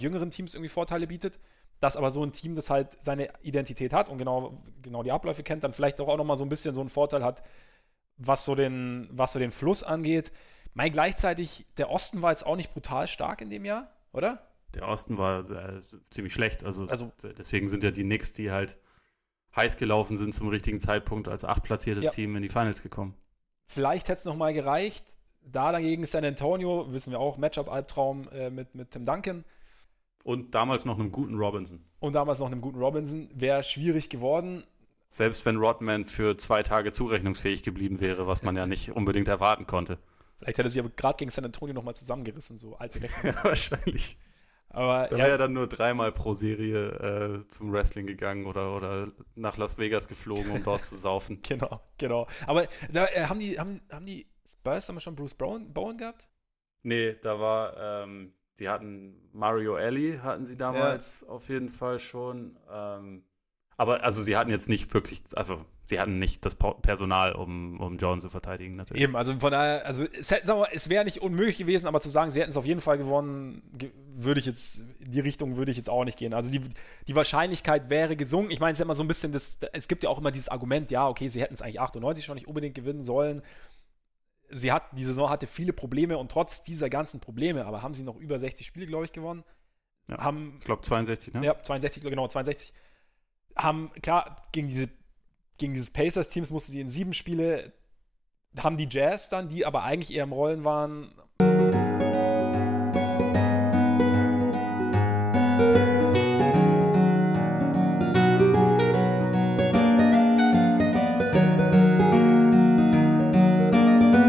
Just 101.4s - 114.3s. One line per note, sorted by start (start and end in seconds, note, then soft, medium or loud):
101.40 101.71 D#3 medium
101.40 101.73 F#3 medium
101.40 102.00 A#4 medium
101.59 101.73 F#4 soft
101.72 102.53 G#2 medium
101.72 102.13 B3 medium
101.72 102.14 D#4 medium
101.72 102.00 G#4 soft
102.00 102.39 C#5 medium
102.13 102.93 B3 medium
102.13 103.73 D#4 soft
102.40 103.37 F#4 soft
102.53 103.34 G#2 medium
102.93 103.72 B3 medium
102.93 103.19 C#5 medium
103.19 103.33 B4 medium
103.34 104.13 G#2 medium
103.34 103.99 D#5 medium
103.73 104.52 B3 medium
103.73 104.40 D#4 medium
104.00 104.39 B4 medium
104.14 104.92 G#2 medium
104.40 105.38 D#4 medium
104.53 104.91 B3 medium
104.79 104.96 F#4 soft
104.93 105.72 G#2 medium
105.34 106.52 B3 medium
105.34 105.59 C#5 medium
105.59 105.73 A#4 medium
105.73 106.13 G#2 medium
105.73 106.00 B4 loud
106.00 106.15 D#4 medium
106.13 106.39 B2 medium
106.13 106.39 F#4 medium
106.39 106.53 C#3 medium
106.39 106.93 G#4 medium
106.54 108.12 D#3 medium
106.54 106.93 F#3 medium
106.54 106.93 C#4 medium
106.54 106.80 D#4 medium
106.80 107.99 D#4 soft
106.94 107.73 F#3 medium
106.94 107.59 C#4 soft
107.34 108.12 A#2 medium
107.60 108.12 C#4 medium
107.74 108.13 F#3 medium
108.01 108.15 F4 medium
108.14 109.72 B2 medium
108.14 108.53 F#3 medium
108.14 109.19 D#4 medium
108.14 108.39 F#4 medium
108.39 108.53 G4 medium
108.54 108.92 F#3 medium
108.54 108.79 G#4 medium
108.79 108.93 A#4 loud
108.93 109.32 F#3 medium
108.93 109.58 B4 medium
109.20 109.72 D#4 medium
109.33 109.73 F#3 medium
109.59 109.73 C#5 loud
109.73 111.62 A#3 medium
109.73 110.12 D4 medium
109.73 111.32 G#4 medium
109.73 111.19 B4 medium
109.73 109.99 D5 medium
109.99 110.14 D#5 medium
110.13 110.92 D4 medium
110.13 110.38 F5 medium
110.38 110.53 F#5 loud
110.52 111.31 F3 medium
110.52 110.79 F5 medium
110.80 110.93 D#5 medium
110.93 111.18 B3 medium
110.93 111.20 D5 medium
111.20 111.33 B4 medium
111.33 112.91 D#3 medium
111.33 111.71 F#3 medium
111.33 112.11 F#4 medium
111.33 111.58 C#5 loud
111.59 111.74 B4 medium
111.72 112.51 F#3 medium
111.72 111.99 A#4 medium
111.99 112.13 G#4 medium
112.12 113.72 A#3 medium
112.12 112.78 F#4 medium
112.52 113.32 F#3 medium
112.78 113.18 D#4 medium
112.93 113.71 D#3 medium
113.19 113.71 C#5 medium
113.33 113.73 F#3 medium
113.33 113.71 F#4 medium
113.59 113.71 A#4 medium
113.72 114.28 A#3 medium
113.72 114.12 D4 medium
113.72 114.28 G#4 medium
113.72 113.88 D5 medium
113.88 114.00 D#5 loud
114.01 114.13 D5 medium
114.13 114.28 B3 medium
114.13 114.28 B4 medium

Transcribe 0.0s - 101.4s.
jüngeren Teams irgendwie Vorteile bietet, dass aber so ein Team, das halt seine Identität hat und genau, genau die Abläufe kennt, dann vielleicht auch, auch nochmal so ein bisschen so einen Vorteil hat, was so den, was so den Fluss angeht. Mein gleichzeitig, der Osten war jetzt auch nicht brutal stark in dem Jahr, oder? Der Osten war äh, ziemlich schlecht. Also, also deswegen sind ja die Knicks, die halt heiß gelaufen sind zum richtigen Zeitpunkt als achtplatziertes ja. Team in die Finals gekommen. Vielleicht hätte es noch mal gereicht. Da dagegen San Antonio, wissen wir auch, Matchup-Albtraum äh, mit, mit Tim Duncan. Und damals noch einem guten Robinson. Und damals noch einem guten Robinson. Wäre schwierig geworden. Selbst wenn Rodman für zwei Tage zurechnungsfähig geblieben wäre, was man ja nicht unbedingt erwarten konnte. Vielleicht hätte sich aber gerade gegen San Antonio noch mal zusammengerissen, so alte Rechnungen. ja, wahrscheinlich. Aber da wäre er dann nur dreimal pro Serie äh, zum Wrestling gegangen oder, oder nach Las Vegas geflogen, um dort zu saufen. Genau, genau. Aber äh, haben, die, haben, haben die Spurs damals schon Bruce Bowen, Bowen gehabt? Nee, da war, ähm, die hatten Mario Ellie, hatten sie damals ja. auf jeden Fall schon. Ähm, aber also sie hatten jetzt nicht wirklich, also sie hatten nicht das Personal, um, um Jordan zu verteidigen, natürlich. Eben, also von daher, also es, es wäre nicht unmöglich gewesen, aber zu sagen, sie hätten es auf jeden Fall gewonnen, würde ich jetzt, in die Richtung würde ich jetzt auch nicht gehen. Also die, die Wahrscheinlichkeit wäre gesungen. Ich meine, es ist immer so ein bisschen das, es gibt ja auch immer dieses Argument, ja, okay, sie hätten es eigentlich 98 schon nicht unbedingt gewinnen sollen. Sie hat, die Saison hatte viele Probleme und trotz dieser ganzen Probleme, aber haben sie noch über 60 Spiele, glaube ich, gewonnen Ja. Haben, Ich glaube 62, ne? ja, 62, genau, 62. Haben, klar, gegen diese, gegen dieses Pacers-Teams mussten sie in sieben Spiele, haben die Jazz dann, die aber eigentlich eher im Rollen waren,